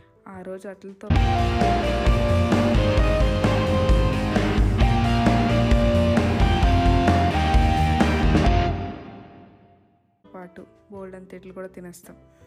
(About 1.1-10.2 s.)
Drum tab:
HH |o-o-o-o-o-o-o-o-|o-o-o-o-o-o-o-o-|o-o-o-o-o-o-o-o-|o-o-o-o-o-o-o---|
SD |----o-------o---|----o-------o---|----o-------o---|----o-------o--o|
BD |o-------o-----o-|o-o-----o-----o-|o-------o-----o-|o-o-----o-----o-|

HH |----------------|
SD |----------------|
BD |o---------------|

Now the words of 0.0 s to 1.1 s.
ఆ రోజు అట్లతో